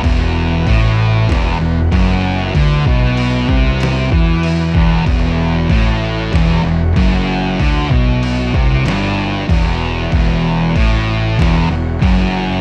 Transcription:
<<
  \new Staff \with { instrumentName = "Tonewheel organ" } { \time 4/4 \key e \dorian \tempo 4 = 95 b1~ | b1 | cis''1~ | cis''1~ |
cis''1 | }
  \new Staff \with { instrumentName = "Tonewheel organ" } { \time 4/4 \key e \dorian <e fis'>1~ | <e fis'>1~ | <e fis'>1~ | <e fis'>1~ |
<e fis'>1 | }
  \new Staff \with { instrumentName = "Distorted electric guitar" } { \clef bass \time 4/4 \key e \dorian e,4 a,4 e,8 e,8 fis,4 | d8 b,4 c4 e4 e,8 | e,4 a,4 e,8 e,8 fis,4 | d8 b,4 c8 g,4 e,4 |
e,4 a,4 e,8 e,8 fis,4 | }
  \new Staff \with { instrumentName = "Distorted electric guitar" } { \clef bass \time 4/4 \key e \dorian e,4 a,4 e,8 e,8 fis,4 | d8 b,4 c4 e4 e,8 | e,4 a,4 e,8 e,8 fis,4 | d8 b,4 c8 g,4 e,4 |
e,4 a,4 e,8 e,8 fis,4 | }
  \new Staff \with { instrumentName = "Fingered electric bass" } { \clef bass \time 4/4 \key e \dorian e,,4 a,,4 e,,8 e,,8 fis,,4 | d,8 b,,4 c,4 e,4 e,,8 | e,,4 a,,4 e,,8 e,,8 fis,,4 | d,8 b,,4 c,8 g,,4 e,,4 |
e,,4 a,,4 e,,8 e,,8 fis,,4 | }
  \new DrumStaff \with { instrumentName = "Drums" } \drummode { \time 4/4 <cymc bd>4 <cymc bd>4 <cymc bd sn>4 <cymc bd>4 | <cymc bd>8 bd8 cymc8 bd8 <cymc sn>8 bd8 cymc8 bd8 | <cymc bd>16 sn8. <cymc bd>4 <cymc bd sn>4 <cymc bd>4 | <cymc bd>16 sn16 bd8 cymc8 bd8 <cymc sn>4 <cymc bd>4 |
<cymc bd>4 <cymc bd>4 <cymc bd sn>4 <cymc bd>4 | }
>>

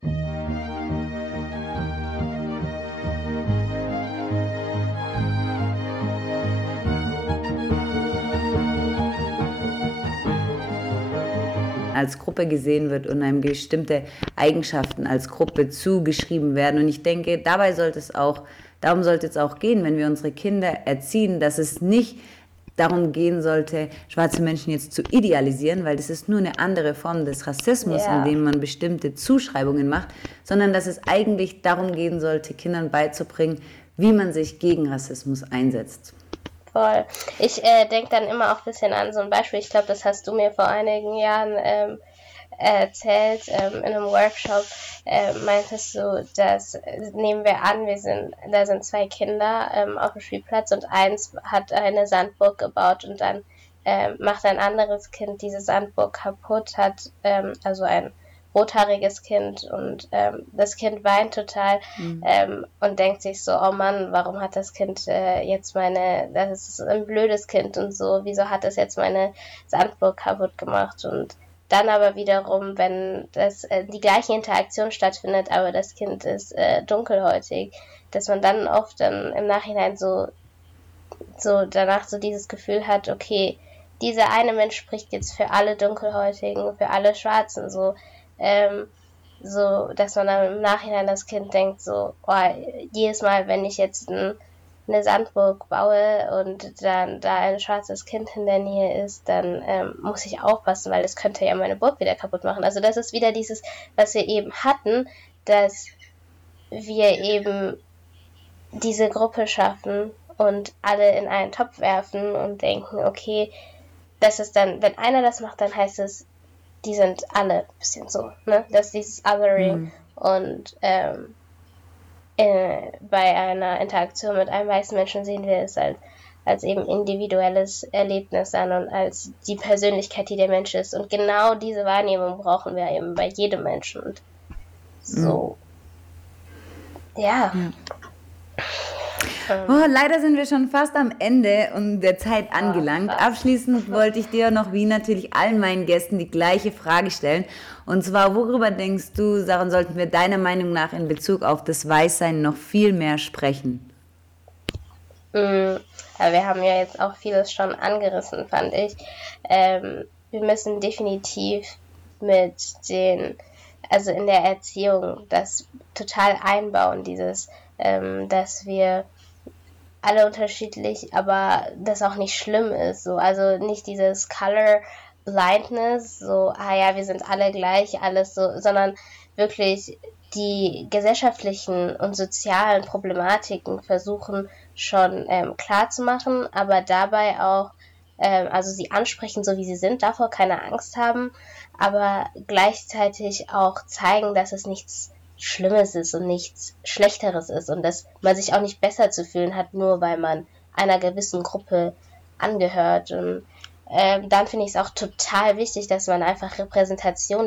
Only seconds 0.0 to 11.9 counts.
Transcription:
<<
  \new Staff \with { instrumentName = "Violin section" } { \time 4/4 \key ees \major \tempo 4 = 141 ees''4 \tuplet 3/2 { f''8 g''8 f''8 } ees''4. aes''8 | g''4 \tuplet 3/2 { f''8 ees''8 d''8 } ees''2 | ees''4 \tuplet 3/2 { f''8 g''8 f''8 } ees''4. aes''8 | g''4 \tuplet 3/2 { f''8 ees''8 d''8 } ees''2 |
ges''4 \tuplet 3/2 { aes''8 bes''8 aes''8 } ges''4. bes''8 | ges''4 \tuplet 3/2 { aes''8 bes''8 aes''8 } ges''4. bes''8 | aes''8. g''16 f''4 ees''4 d''4 | }
  \new Staff \with { instrumentName = "Violin section" } { \time 4/4 \key ees \major r8 <ees' g'>4 <ees' g'>4 <ees' g'>4 <ees' g'>8~ | <ees' g'>8 <ees' g'>4 <ees' g'>4 <ees' g'>4 <ees' g'>8 | <ees' aes'>8 <ees' aes'>4 <ees' aes'>4 <ees' aes'>4 <ees' aes'>8~ | <ees' aes'>8 <ees' aes'>4 <ees' aes'>4 <ees' aes'>4 <ees' aes'>8 |
<ees' bes'>1~ | <ees' bes'>1 | <ees' aes'>1 | }
  \new Staff \with { instrumentName = "Viola section" } { \clef bass \time 4/4 \key ees \major << { r8 bes4 bes4 bes4 bes8~ | bes8 bes4 bes4 bes4 bes8 | c'8 c'4 c'4 c'4 c'8~ | c'8 c'4 c'4 c'4 c'8 |
bes1~ | bes1 | c'1 | } \\ { r8 ees4 ees4 ees4 ees8~ | ees8 ees4 ees4 ees4 ees8 | ees8 ees4 ees4 ees4 ees8~ | ees8 ees4 ees4 ees4 ees8 |
ees8 d8 ees8 ees8 ees8 d8 ees8 ees8 | ees8 d8 ees8 ees8 ees8 d8 ees8 ees8 | ees8 d8 ees8 c8 ees8 d8 ees8 c8 | } >> }
  \new Staff \with { instrumentName = "Cello section" } { \clef bass \time 4/4 \key ees \major ees,4 ees,4 ees,4 ees,4 | ees,4 ees,4 ees,4 ees,4 | aes,4 aes,4 aes,4 aes,4 | aes,4 aes,4 aes,4 aes,4 |
ees,8 ees,8 ees,8 ees,8 ees,8 ees,8 ees,8 ees,8 | ees,8 ees,8 ees,8 ees,8 ees,8 ees,8 ees,8 ees,8 | aes,8 aes,8 aes,8 aes,8 aes,8 aes,8 aes,8 aes,8 | }
  \new Staff \with { instrumentName = "Double bass section" } { \clef bass \time 4/4 \key ees \major ees,4 r2. | ees,4 r2. | aes,,4 r2. | aes,,4 r2. |
ees,8 r2. r8 | ees,8 r2. r8 | aes,,8 r2. r8 | }
>>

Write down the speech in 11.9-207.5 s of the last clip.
als Gruppe gesehen wird und einem bestimmte Eigenschaften als Gruppe zugeschrieben werden. Und ich denke, dabei sollte es auch Darum sollte es auch gehen, wenn wir unsere Kinder erziehen, dass es nicht darum gehen sollte, schwarze Menschen jetzt zu idealisieren, weil das ist nur eine andere Form des Rassismus, yeah. indem man bestimmte Zuschreibungen macht, sondern dass es eigentlich darum gehen sollte, Kindern beizubringen, wie man sich gegen Rassismus einsetzt. Voll. Ich äh, denke dann immer auch ein bisschen an so ein Beispiel, ich glaube, das hast du mir vor einigen Jahren ähm, erzählt ähm, in einem Workshop, äh, meintest du, dass nehmen wir an, wir sind, da sind zwei Kinder ähm, auf dem Spielplatz und eins hat eine Sandburg gebaut und dann äh, macht ein anderes Kind diese Sandburg kaputt, hat ähm, also ein rothaariges Kind und ähm, das Kind weint total mhm. ähm, und denkt sich so, oh Mann, warum hat das Kind äh, jetzt meine, das ist ein blödes Kind und so, wieso hat das jetzt meine Sandburg kaputt gemacht und dann aber wiederum, wenn das, äh, die gleiche Interaktion stattfindet, aber das Kind ist äh, dunkelhäutig, dass man dann oft dann im Nachhinein so, so danach so dieses Gefühl hat, okay, dieser eine Mensch spricht jetzt für alle Dunkelhäutigen, für alle Schwarzen, so, ähm, so, dass man dann im Nachhinein das Kind denkt, so, oh, jedes Mal, wenn ich jetzt ein eine Sandburg baue und dann da ein schwarzes Kind in der Nähe ist, dann ähm, muss ich aufpassen, weil es könnte ja meine Burg wieder kaputt machen. Also das ist wieder dieses, was wir eben hatten, dass wir eben diese Gruppe schaffen und alle in einen Topf werfen und denken, okay, das ist dann, wenn einer das macht, dann heißt es, die sind alle ein bisschen so, ne? Das ist dieses Othering mhm. und ähm, äh, bei einer Interaktion mit einem weißen Menschen sehen wir es als, als eben individuelles Erlebnis an und als die Persönlichkeit, die der Mensch ist. Und genau diese Wahrnehmung brauchen wir eben bei jedem Menschen. Und so. Mhm. ja. ja. Oh, leider sind wir schon fast am Ende und der Zeit ah, angelangt. Abschließend wollte ich dir noch wie natürlich allen meinen Gästen die gleiche Frage stellen. Und zwar, worüber denkst du, Sachen sollten wir deiner Meinung nach in Bezug auf das Weißsein noch viel mehr sprechen? Ja, wir haben ja jetzt auch vieles schon angerissen, fand ich. Ähm, wir müssen definitiv mit den, also in der Erziehung, das total einbauen, dieses, ähm, dass wir alle unterschiedlich, aber das auch nicht schlimm ist. So, also nicht dieses Color Blindness, so, ah ja, wir sind alle gleich, alles so, sondern wirklich die gesellschaftlichen und sozialen Problematiken versuchen schon ähm, klar zu machen, aber dabei auch, ähm, also sie ansprechen, so wie sie sind, davor keine Angst haben, aber gleichzeitig auch zeigen, dass es nichts Schlimmes ist und nichts Schlechteres ist und dass man sich auch nicht besser zu fühlen hat, nur weil man einer gewissen Gruppe angehört. Und ähm, dann finde ich es auch total wichtig, dass man einfach Repräsentation